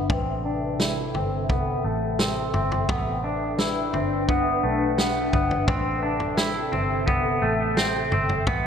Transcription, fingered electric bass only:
0.10 A1
1.14 G1
1.84 A1
2.54 G1
2.89 A1
3.93 G1
4.63 B1
5.33 G1
5.68 A1
6.72 G1
7.42 A1
8.12 G1
8.47 A1

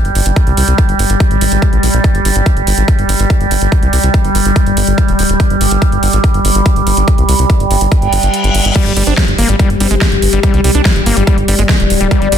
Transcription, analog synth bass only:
0.05 G1
0.15 G1
0.26 G1
0.47 C2
0.57 C2
0.68 C2
0.89 G1
0.99 G1
1.10 G1
1.31 G#1
1.41 G#1
1.52 G#1
1.73 A#1
1.83 A#1
1.94 A#1
2.15 G1
2.25 G1
2.36 G1
2.57 G1
2.67 G1
2.78 G#1
2.99 G1
3.09 G1
3.20 G1
3.41 G1
3.51 G1
3.62 G1
3.83 C2
3.93 C2
4.04 C2
4.25 G1
4.35 G1
4.45 G1
4.66 G1
4.77 G1
4.87 G1
5.08 D1
5.19 D1
5.29 D1
5.50 G1
5.61 G1
5.71 G1
5.92 G1
6.03 G1
6.13 G#1
6.34 G1
6.45 G1
6.55 G1
6.76 G1
6.87 G1
6.97 G1
7.18 C2
7.29 C2
7.39 C2
7.60 G1
7.71 G1
7.81 G1
8.02 G1
8.13 G1
8.23 G1
8.44 G1
8.55 G1
8.65 G1
8.86 G1
8.97 G1
9.07 G1
9.28 G1
9.38 G1
9.49 G#1
9.70 G1
9.80 G1
9.91 G1
10.12 G1
10.22 G1
10.33 G1
10.54 C2
10.64 C2
10.75 C2
10.96 G1
11.06 G1
11.17 G1
11.38 G1
11.48 G1
11.59 G1
11.80 D1
11.90 D1
12.01 D1
12.22 G1
12.32 G1

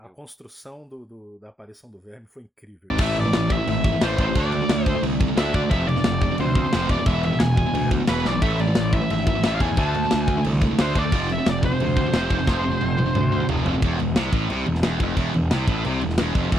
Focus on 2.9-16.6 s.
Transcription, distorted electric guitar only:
2.99 A2 E3 A3
3.16 A2 E3
3.25 A2 E3
3.33 A2 E3
3.50 A2 E3
3.58 A2 E3
3.68 A2 E3
3.84 A2 E3
3.93 A2 E3
4.02 A2 E3 A3
4.18 A2 E3 A3
4.28 A2 E3
4.36 D3 A3 D4
4.53 D3 A3
4.62 D3 A3
4.70 D3 A3
4.86 D3 A3
4.95 D3 A3
5.03 D3 A3
5.20 D3 A3
5.28 D3 A3
5.37 D3 A3 D4
5.53 D3 A3 D4
5.63 D3 A3
5.70 F2 C3 F3
5.88 F2 C3
5.96 F2 C3
6.06 F2 C3
6.23 F2 C3
6.31 F2 C3
6.39 F2 C3
6.56 F2 C3
6.64 F2 C3
6.73 F2 C3 F3
6.90 E2 B2 E3
6.98 E2 B2
7.07 E2 B2 E3
7.25 E2 B2
7.32 E2 B2
7.40 E2 B2
7.58 E2 B2
7.66 E2 B2
7.74 E2 B2
7.92 E2 B2
8.00 E2 B2
8.08 E2 B2 E3
8.24 E2 B2 E3
8.33 E2 B2
8.42 A2 E3 A3
8.58 A2 E3
8.68 A2 E3
8.76 A2 E3
8.93 A2 E3
9.02 A2 E3
9.11 A2 E3
9.27 A2 E3
9.35 A2 E3
9.44 A2 E3 A3
9.61 A2 E3 A3
9.69 A2 E3
9.78 D3 A3 D4
9.95 D3 A3
10.05 D3 A3
10.12 D3 A3
10.29 D3 A3
10.37 D3 A3
10.46 D3 A3
10.61 D3 A3
10.71 D3 A3
10.79 D3 A3 D4
10.96 D3 A3 D4
11.05 D3 A3
11.12 F2 C3 F3
11.30 F2 C3
11.38 F2 C3
11.45 F2 C3
11.62 F2 C3
11.71 F2 C3
11.80 F2 C3
11.97 F2 C3
12.05 F2 C3
12.13 F2 C3 F3
12.30 F2 C3 F3
12.39 F2 C3
12.47 F2 C3 F3
12.64 F2 C3
12.71 F2 C3
12.81 F2 C3
12.98 F2 C3
13.06 F2 C3
13.15 F2 C3
13.32 F2 C3
13.40 F2 C3
13.49 F2 C3 F3
13.66 F2 C3 F3
13.75 F2 C3
13.84 E2
14.01 E2
14.17 C3
14.33 A2
14.50 C3
14.66 E2
14.83 E2
15.01 F2
15.17 E2
15.35 E2
15.52 C3
15.68 A2
15.86 C3
16.02 E2
16.19 E2
16.35 F2
16.52 E2

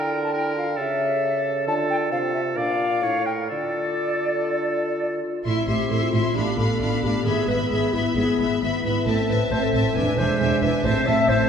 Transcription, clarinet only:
Already playing: E4
0.34 E4
0.56 F4
0.78 G4
1.67 F4
2.12 F4
2.57 D4
3.02 E4
3.50 F4
5.21 F4
5.45 E4
5.67 G4
5.90 A4
6.02 F4
6.36 G4
6.58 A4
7.03 G4
7.25 G#4
7.48 B4
7.71 G#4
7.93 E4
8.16 G#4
8.84 B4
9.06 A4
9.29 B4
9.51 C5
9.63 A4
9.96 B4
10.18 C5
10.62 B4
10.84 C5
11.06 E5
11.28 C5

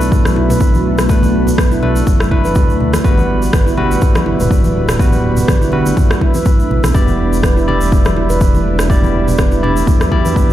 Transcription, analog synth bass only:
Already playing: B1
1.58 B1
2.07 F#1
2.56 D2
3.05 G1
3.53 G1
4.26 G1
4.40 D1
5.48 G1
6.70 A1
6.84 B1
6.95 E1
9.39 E1
9.87 E2
10.36 G1

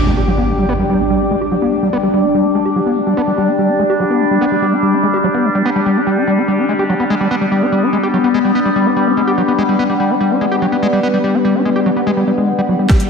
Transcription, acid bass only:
0.07 G#3
0.17 G4
0.27 F#3
0.38 B3
0.48 G3
0.58 G3
0.69 B3
0.79 G3
0.89 G3
1.00 D4
1.10 G3
1.21 D4
1.31 G#3
1.41 G4
1.52 F#3
1.62 B3
1.72 G3
1.83 G3
1.93 B3
2.03 G3
2.14 G3
2.24 D4
2.34 G3
2.45 D4
2.55 G#3
2.65 G4
2.76 F#3
2.86 B3
2.96 G3
3.07 G3
3.17 B3
3.27 G3
3.38 G3
3.48 D4
3.59 G3
3.69 D4
3.79 G#3
3.90 G4
4.00 F#3
4.10 B3
4.21 G3
4.31 G3
4.41 B3
4.52 G3
4.62 G3
4.72 D4
4.83 G3
4.93 D4
5.03 G#3
5.14 G4
5.24 F#3
5.34 B3
5.45 G3
5.55 G3
5.65 B3
5.76 G3
5.86 G3
5.96 D4
6.07 G3
6.17 D4
6.27 G3
6.38 D4
6.48 G3
6.58 D4
6.69 G#3
6.79 G4
6.90 F#3
7.00 B3
7.10 G#3
7.21 G3
7.31 B3
7.41 G3
7.52 G3
7.62 D4
7.72 G3
7.83 D4
7.93 G#3
8.03 G4
8.14 F#3
8.24 B3
8.34 G#3
8.45 G3
8.55 B3
8.65 G3
8.76 G3
8.86 D4
8.96 G3
9.07 D4
9.17 G#3
9.27 G4
9.38 F#3
9.48 B3
9.58 G#3
9.69 G3
9.79 B3
9.89 G3
10.00 G3
10.10 D4
10.21 G3
10.31 D4
10.41 G#3
10.52 G4
10.62 F#3
10.72 B3
10.83 G#3
10.93 G3
11.03 B3
11.14 G3
11.24 G3
11.34 D4
11.45 G3
11.55 D4
11.65 G#3
11.76 G4
11.86 F#3
11.96 B3
12.07 G#3
12.17 G3
12.27 G3
12.38 G#3
12.48 G3
12.58 G3
12.69 F#3
12.79 G3
12.89 G3
13.00 D4

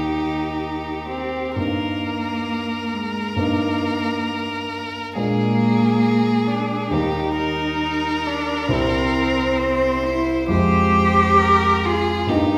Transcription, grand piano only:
Already playing: D#2 A#3 D#4 G4
1.56 G2 A#3 D#4 A#4
3.36 G2 A#3 D#4 A#4
5.16 A#2 G#3 D4 A#4
6.90 D#2 G3 D#4 A#4
8.68 C2 G3 E4 A#4
10.48 F2 G#3 F4 C5
12.27 G2 A#3 D#4 D#5

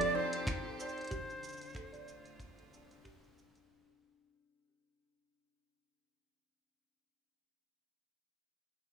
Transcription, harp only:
Already playing: F3 A#3 C4 D4 G4
0.14 C4 D#4 A4
0.47 D#4
0.79 A4
1.11 D3
1.75 C4
2.72 C4 D4 A4
3.05 D4
3.37 A4

